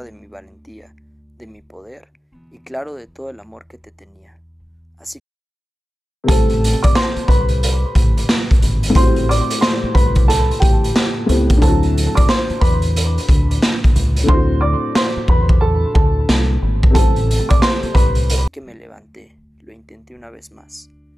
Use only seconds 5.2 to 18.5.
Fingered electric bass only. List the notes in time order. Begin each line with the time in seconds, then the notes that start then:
6.29 A1
7.16 muted fingered electric bass stroke
7.28 C2
7.95 A1
8.62 G#1
8.95 A1
9.83 muted fingered electric bass stroke
9.95 C2
10.62 A1
11.29 C#2
11.62 D2
12.50 muted fingered electric bass stroke
12.62 E2
13.29 D2
13.96 C#2
14.29 D2
15.16 muted fingered electric bass stroke
15.28 E2
15.95 D2
16.29 C2
16.62 G#1
16.95 A1
17.83 muted fingered electric bass stroke
17.95 C2